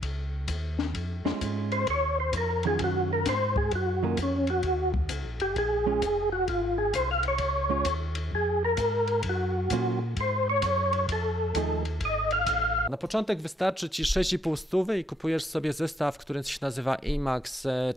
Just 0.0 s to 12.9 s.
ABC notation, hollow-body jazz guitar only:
X:1
M:4/4
L:1/8
Q:"Swing" 1/4=130
K:Bbm
V:1 name="Hollow-body jazz guitar"
z4 z [A,DF]3 | z3 [E,G,DF]3 z2 | z [E,G,DF] z6 | z [A,DF] z6 |
z [A,DF] z6 | z2 [G,B,DF] z4 z | z2 [F,=A,E^G] z4 z |]